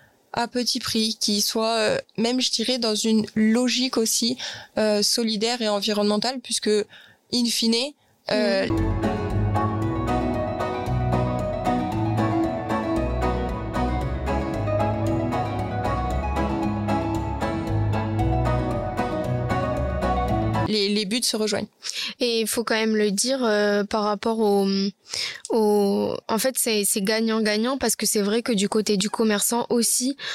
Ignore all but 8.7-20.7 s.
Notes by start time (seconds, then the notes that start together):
8.76 F#1 F#2 A4
8.90 G#4
9.02 F#1 F#3 A3 C#4 F#4 G#4 C#5 G#5
9.16 C#4 F#4 G#4
9.29 G#1 G#2
9.54 A1 A2 A3 C#4 F#4 C#5 G#5
9.68 A#4
9.81 B1 B2 B4
9.95 C#5
10.06 F#3 B3 D#4 F#4 D#5 B5
10.21 D#4 F#4 E5
10.34 F#1 F#2 D#5
10.47 E5
10.59 F#3 B3 D#4 F#4 D#5 F#5 B5
10.74 G5
10.86 B1 B2 F#5
11.00 E5
11.12 F#3 B3 D#4 F#4 D#5 B5
11.27 C#5
11.38 F#1 F#2 D#5
11.53 E5
11.64 F#3 B3 D#4 F#4 D#5 F#5 B5
11.79 D#4 F#4 G5
11.91 A1 A2 A5
12.05 G#5
12.17 E3 A3 C#4 E4 C#5 F#5 A5
12.31 C#4 E4 F5
12.43 E2 E5
12.57 A4
12.69 E3 A3 C#4 E4 C#5 A5
12.83 C#4 E4 E5
12.96 B1 B2 D#5
13.10 E5
13.21 F#3 B3 D#4 F#4 C#5 D#5 B5
13.36 A#4
13.48 A1 F#2 B4
13.73 B1 F#3 B3 D#4 F#4 D#5 B5
13.88 D#4 F#4 C5
14.01 C#2 C#3 C#5
14.14 E4
14.26 E3 G#3 C#4 E4 G#4 E5 G#5
14.40 C#4 E4 C#5
14.53 G#1 D#3 E5
14.67 D#5
14.79 A2 C#4 E4 G#4 E5 G#5
14.94 C#5
15.06 B1 B2 D#5
15.19 E5
15.31 G#1 B2 D#3 B3 C#4 F#4 D#5 F#5 B5
15.45 C#4 F#4 G5
15.58 A1 F#2 F#5
15.71 B4
15.83 B1 B2 D#3 B3 C#4 F#4 D#5 B5
15.97 F#5
16.10 C#2 C#3 E5
16.23 G#5
16.35 E3 G#3 C#4 E4 G#4 E5 G#5 B5
16.49 C#4 E4 A5
16.62 G#1 G#2 G#5
16.76 C#5
16.88 E3 G#3 C#4 E4 G#4 E5 G#5
17.01 C#4 E4 A5
17.15 C#2 C#3
17.40 F#1 E3 A3 B3 C#4 E4 A4 E5 B5
17.67 G#1 D#3
17.92 A1 A2 A3 C#4 E4 A4 E5 B5
18.19 B1 B2 F#5
18.32 E5
18.45 F#3 B3 D#4 F#4 D#5 B5
18.58 D#4 F#4 C#5
18.71 F#1 F#2 D#5
18.86 F#4
18.97 F#3 B3 D#4 F#4 B4 D#5 B5
19.11 D#4 F#4 D#5
19.24 B1 B2 C#5
19.38 F#4
19.49 D#2 F#3 B3 C#4 F#4 B4 C#5 F#5
19.63 C#4 F#4 D#5
19.76 C#2 F#2 C#5
19.90 D#5
20.01 B1 F#3 B3 C#4 F#4 C#5 E5 F#5
20.16 F#5
20.28 A1 A2 E5
20.42 A4
20.53 E3 A3 C#4 E4 C#5 A5 B5